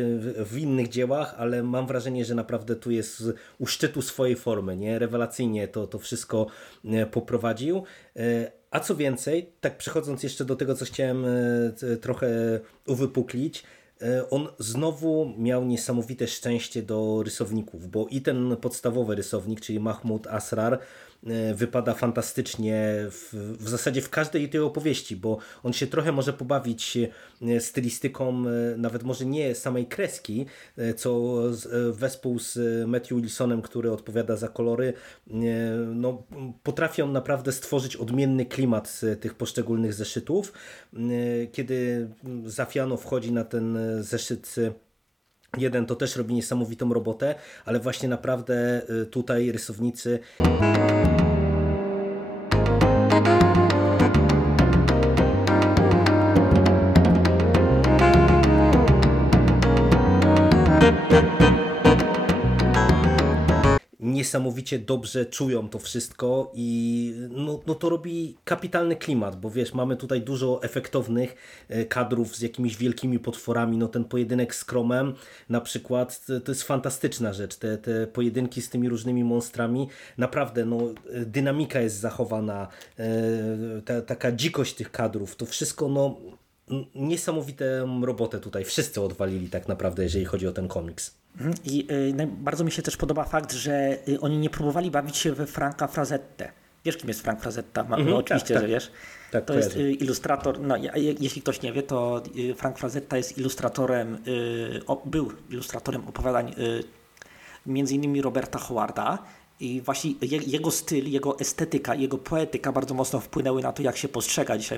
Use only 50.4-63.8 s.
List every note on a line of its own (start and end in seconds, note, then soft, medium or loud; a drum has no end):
50.40 50.54 E2 medium
50.40 50.60 D#3 medium
50.40 50.55 G#3 medium
50.40 50.56 B3 medium
50.40 50.59 B3 medium
50.40 50.56 D#4 medium
50.40 50.56 F#4 medium
50.44 high bongo medium
50.44 high conga medium
50.44 high timbale medium
50.59 51.01 G#2 medium
50.59 50.77 G#3 medium
50.59 50.77 E4 medium
50.59 high bongo soft
50.59 high conga soft
50.74 51.06 F#3 medium
50.74 50.79 G#3 medium
50.74 50.79 B3 medium
50.74 50.79 D#4 medium
50.74 51.06 D#4 loud
50.74 50.80 F#4 medium
50.74 high bongo medium
50.74 high conga soft
50.74 high timbale medium
50.80 51.17 G#3 medium
50.80 51.17 B3 medium
50.80 51.17 D#4 medium
50.80 51.18 G#4 medium
50.89 high bongo soft
50.89 high conga soft
50.89 high timbale medium
51.04 51.72 D#2 medium
51.04 51.34 B2 medium
51.04 51.36 G#3 medium
51.04 high bongo soft
51.04 low bongo medium
51.04 high conga medium
51.19 high bongo soft
51.19 high conga medium
51.19 high timbale medium
51.35 52.23 G3 medium
52.51 52.93 G#1 medium
52.51 52.66 C3 medium
52.51 52.66 G#3 medium
52.51 52.72 A#3 medium
52.51 52.72 C4 medium
52.51 52.72 D#4 medium
52.51 52.73 F4 medium
52.51 high bongo medium
52.51 high conga soft
52.51 high timbale medium
52.66 52.80 C#3 medium
52.66 52.80 A#3 medium
52.66 high conga soft
52.66 high timbale medium
52.80 53.09 D#3 medium
52.80 53.01 A#3 medium
52.80 53.02 C4 medium
52.80 53.09 C4 medium
52.80 53.02 D#4 medium
52.80 53.02 G#4 medium
52.80 high bongo medium
52.80 high conga loud
52.80 high timbale loud
52.80 low timbale medium
52.96 53.37 G#2 medium
53.10 53.18 G#3 medium
53.10 53.31 A#3 medium
53.10 53.31 C4 medium
53.10 53.31 D#4 medium
53.10 53.18 D#4 loud
53.10 53.32 G#4 medium
53.10 high bongo medium
53.10 high conga soft
53.10 high timbale medium
53.25 53.53 G#3 medium
53.25 53.54 F4 loud
53.25 high conga soft
53.25 high timbale medium
53.40 54.09 G2 medium
53.40 53.61 A#3 medium
53.40 53.61 C4 medium
53.40 53.61 D#4 medium
53.40 53.61 F4 medium
53.40 high bongo medium
53.40 low bongo medium
53.40 high conga medium
53.40 low timbale medium
53.55 53.72 G#3 medium
53.55 53.72 F4 loud
53.55 high conga medium
53.55 high timbale medium
53.69 54.00 F3 medium
53.69 53.90 G#3 medium
53.69 53.90 B3 medium
53.69 53.91 D4 medium
53.69 53.99 D4 medium
53.69 53.91 F4 medium
53.69 high bongo medium
53.69 high conga soft
53.69 high timbale medium
53.86 high bongo soft
53.86 high conga soft
53.99 54.07 D3 medium
53.99 54.20 G#3 medium
53.99 54.20 B3 medium
53.99 54.06 B3 medium
53.99 54.20 D4 medium
53.99 54.21 F4 medium
53.99 high bongo medium
53.99 high conga loud
53.99 high timbale medium
53.99 low timbale medium
54.14 54.42 D2 medium
54.14 54.42 B2 medium
54.14 54.43 G3 medium
54.14 high bongo soft
54.14 high conga soft
54.14 low conga medium
54.14 high timbale medium
54.28 54.50 G#3 medium
54.28 54.50 B3 medium
54.28 54.50 D4 medium
54.28 54.50 G#4 medium
54.28 high bongo medium
54.28 high timbale medium
54.44 54.58 D2 medium
54.44 high conga soft
54.59 55.28 C2 medium
54.59 54.79 G#3 medium
54.59 54.80 B3 medium
54.59 54.80 D4 medium
54.59 54.80 F4 medium
54.59 high bongo medium
54.59 low bongo medium
54.59 high conga medium
54.59 high timbale medium
54.59 low timbale medium
54.73 high bongo soft
54.73 high conga medium
54.73 high timbale medium
54.88 55.16 D#3 medium
54.88 55.09 G3 medium
54.88 55.09 A#3 medium
54.88 55.16 A#3 medium
54.88 55.09 C4 medium
54.88 55.09 D#4 medium
54.88 high bongo medium
54.88 high conga soft
54.88 high timbale medium
55.03 high conga soft
55.03 high timbale medium
55.17 55.45 D#3 medium
55.17 55.38 G3 medium
55.17 55.38 A#3 medium
55.17 55.46 C4 medium
55.17 55.39 C4 medium
55.17 55.39 D#4 medium
55.17 high bongo medium
55.17 high conga loud
55.17 high timbale medium
55.17 low timbale medium
55.33 55.74 G2 medium
55.47 55.68 G3 medium
55.47 55.79 G3 medium
55.47 55.68 A#3 medium
55.47 55.69 C4 medium
55.47 55.78 D#4 medium
55.47 55.69 F4 medium
55.47 high bongo medium
55.47 high conga soft
55.47 high timbale medium
55.62 high conga soft
55.62 high timbale loud
55.76 56.46 G2 loud
55.76 55.98 G3 medium
55.76 55.98 A#3 medium
55.76 55.93 A#3 medium
55.76 55.98 C4 medium
55.76 55.98 D#4 medium
55.76 55.93 G4 medium
55.76 high bongo medium
55.76 low bongo medium
55.76 high conga medium
55.76 low timbale medium
55.91 56.08 G#3 medium
55.91 56.08 F4 loud
55.91 high conga medium
55.91 high timbale medium
56.05 56.27 G3 medium
56.05 56.38 G3 medium
56.05 56.27 A#3 medium
56.05 56.28 C#4 medium
56.05 56.38 D#4 loud
56.05 56.28 F4 medium
56.05 high bongo medium
56.05 high conga soft
56.05 high timbale medium
56.22 high bongo soft
56.22 high conga soft
56.35 56.66 F3 medium
56.35 56.57 G3 medium
56.35 56.57 A#3 medium
56.35 56.96 C#4 medium
56.35 56.57 C#4 medium
56.35 56.57 F4 medium
56.35 high bongo medium
56.35 high conga loud
56.35 high timbale medium
56.51 56.79 F#2 medium
56.51 high bongo soft
56.51 high conga soft
56.51 low conga medium
56.56 low timbale medium
56.65 56.86 G#3 medium
56.65 56.87 A#3 medium
56.65 56.87 C#4 medium
56.65 56.87 E4 medium
56.65 high bongo medium
56.65 high conga soft
56.65 low timbale medium
56.81 56.95 F#2 medium
56.81 high conga soft
56.94 57.64 F2 loud
56.94 57.16 G#3 medium
56.94 57.16 A#3 medium
56.94 57.16 C#4 medium
56.94 57.16 D#4 medium
56.94 high bongo medium
56.94 low bongo medium
56.94 high conga medium
56.94 low timbale medium
57.05 low timbale medium
57.10 high bongo soft
57.10 high conga medium
57.15 low timbale medium
57.24 57.44 C3 medium
57.24 57.46 G3 medium
57.24 57.46 G#3 medium
57.24 57.42 G#3 medium
57.24 57.46 C4 medium
57.24 57.46 D#4 medium
57.24 high bongo medium
57.24 high conga soft
57.24 high timbale medium
57.40 57.59 C#3 medium
57.40 57.58 A#3 medium
57.40 high conga soft
57.40 high timbale medium
57.54 57.88 D#3 medium
57.54 57.75 G3 medium
57.54 57.76 G#3 medium
57.54 57.76 C4 medium
57.54 57.87 C4 medium
57.54 57.76 F4 medium
57.54 high bongo medium
57.54 high conga loud
57.54 high timbale loud
57.54 low timbale medium
57.70 58.11 C2 medium
57.84 58.05 G3 medium
57.84 58.05 G#3 medium
57.84 58.00 G#3 medium
57.84 58.05 C4 medium
57.84 58.00 D#4 loud
57.84 58.06 F4 medium
57.84 high bongo medium
57.84 high conga soft
57.84 high timbale medium
57.99 58.28 G#3 medium
57.99 58.28 F4 loud
57.99 high conga soft
57.99 high timbale medium
58.13 58.83 C#2 loud
58.13 58.34 G3 medium
58.13 58.35 G#3 medium
58.13 58.35 C4 medium
58.13 58.35 F4 medium
58.13 high bongo medium
58.13 low bongo medium
58.13 high conga medium
58.13 low timbale medium
58.28 58.44 G#3 medium
58.28 58.46 F4 loud
58.28 high conga medium
58.28 high timbale medium
58.43 58.64 E3 medium
58.43 58.64 G#3 medium
58.43 58.74 G#3 medium
58.43 58.64 B3 medium
58.43 58.65 D#4 medium
58.43 58.75 D#4 loud
58.43 high bongo medium
58.43 high conga soft
58.43 high timbale medium
58.58 high bongo soft
58.58 high conga soft
58.73 58.90 D#3 medium
58.73 58.94 E3 medium
58.73 58.94 G#3 medium
58.73 58.94 B3 medium
58.73 58.89 B3 medium
58.73 58.95 D#4 medium
58.73 high bongo medium
58.73 high conga loud
58.73 high timbale medium
58.73 low timbale medium
58.88 59.30 C2 medium
58.88 59.18 A#2 medium
58.88 59.18 G3 medium
58.88 high bongo soft
58.88 high conga soft
58.88 low conga medium
58.88 high timbale medium
59.02 59.23 E3 medium
59.02 59.24 A3 medium
59.02 59.24 A#3 medium
59.02 59.24 D4 medium
59.02 high bongo medium
59.02 high conga soft
59.02 low conga medium
59.02 high timbale medium
59.18 high conga soft
59.32 60.01 B1 loud
59.32 59.53 E3 medium
59.32 59.53 A3 medium
59.32 59.53 A#3 medium
59.32 59.54 D4 medium
59.32 high bongo medium
59.32 low bongo medium
59.32 high conga medium
59.32 high timbale medium
59.32 low timbale medium
59.48 high bongo soft
59.48 high conga medium
59.48 high timbale medium
59.62 59.95 C#3 medium
59.62 59.83 D#3 medium
59.62 59.83 G#3 medium
59.62 59.83 A#3 medium
59.62 59.94 A#3 medium
59.62 59.84 C#4 medium
59.62 high bongo medium
59.62 high conga soft
59.62 high timbale medium
59.77 high conga soft
59.77 high timbale medium
59.92 60.13 D#3 medium
59.92 60.24 D#3 medium
59.92 60.13 G#3 medium
59.92 60.14 A#3 medium
59.92 60.25 B3 medium
59.92 60.14 C#4 medium
59.92 high bongo medium
59.92 high conga loud
59.92 high timbale medium
59.92 low timbale medium
60.07 60.48 F#2 medium
60.21 60.42 D#3 medium
60.21 60.52 F#3 medium
60.21 60.42 G#3 medium
60.21 60.43 A#3 medium
60.21 60.43 C#4 medium
60.21 60.52 D#4 loud
60.21 high bongo medium
60.21 high conga soft
60.21 high timbale medium
60.37 high conga soft
60.37 high timbale loud
60.51 60.79 D#2 loud
60.51 60.72 D#3 medium
60.51 60.73 G#3 medium
60.51 60.69 A#3 medium
60.51 60.73 A#3 medium
60.51 60.73 C#4 medium
60.51 60.70 F#4 loud
60.51 high bongo medium
60.51 low bongo medium
60.51 high conga medium
60.51 low timbale medium
60.66 60.80 G3 medium
60.66 60.82 D#4 loud
60.66 high conga medium
60.66 high timbale medium
60.80 60.92 D#2 loud
60.80 60.88 D#3 medium
60.80 60.91 D#3 medium
60.80 60.91 G3 medium
60.80 60.89 A#3 loud
60.80 60.91 A#3 medium
60.80 low bongo loud
60.80 high conga loud
60.80 high timbale loud
61.10 61.22 D#2 medium
61.10 61.20 D#3 loud
61.10 61.19 D#3 loud
61.10 61.20 G3 medium
61.10 61.20 A#3 medium
61.10 61.19 A#3 loud
61.10 low bongo medium
61.10 high conga loud
61.10 high timbale loud
61.40 61.52 B1 medium
61.40 61.48 D#3 medium
61.40 61.50 F#3 medium
61.40 61.50 A3 loud
61.40 61.50 B3 loud
61.40 61.48 B3 loud
61.40 low bongo loud
61.40 high conga loud
61.40 high timbale loud
61.84 61.96 B1 medium
61.84 61.92 D#3 medium
61.84 61.94 F#3 loud
61.84 61.94 A3 medium
61.84 61.94 B3 loud
61.84 61.92 B3 medium
61.84 low bongo medium
61.84 high conga medium
61.84 high timbale loud
61.99 62.41 F#3 medium
61.99 62.42 G#3 medium
61.99 62.42 B3 medium
61.99 62.42 D#4 medium
61.99 high bongo medium
61.99 high conga soft
61.99 high timbale medium
62.14 high conga soft
62.14 high timbale medium
62.29 high bongo medium
62.29 high conga loud
62.29 high timbale medium
62.29 low timbale medium
62.44 62.86 B1 medium
62.59 62.65 F#3 medium
62.59 62.65 G#3 medium
62.59 62.65 B3 medium
62.59 62.65 D#4 medium
62.59 high bongo medium
62.59 high conga soft
62.59 high timbale medium
62.66 63.03 F#3 medium
62.66 63.03 G#3 medium
62.66 63.03 B3 medium
62.66 63.04 F#4 medium
62.74 62.91 A2 medium
62.74 high conga soft
62.74 high timbale medium
62.89 63.58 D#2 loud
62.89 63.05 B2 medium
62.89 high bongo medium
62.89 low bongo medium
62.89 high conga medium
62.89 low timbale medium
63.04 63.21 C3 medium
63.04 high conga medium
63.04 high timbale medium
63.18 63.34 C#3 medium
63.18 63.40 F#3 medium
63.18 63.40 A3 medium
63.18 63.40 C#4 medium
63.18 63.40 D#4 medium
63.18 high bongo medium
63.18 high conga soft
63.18 high timbale medium
63.34 63.51 F#2 soft
63.34 high bongo soft
63.34 high conga soft
63.48 63.63 A2 medium
63.48 63.69 F#3 medium
63.48 63.69 A3 medium
63.48 63.70 C#4 medium
63.48 63.70 D#4 medium
63.48 high bongo medium
63.48 high conga loud
63.48 high timbale medium
63.48 low timbale medium
63.63 63.78 G#1 medium
63.63 63.78 C#3 loud
63.63 high bongo soft
63.63 high conga soft
63.63 low conga medium
63.63 high timbale medium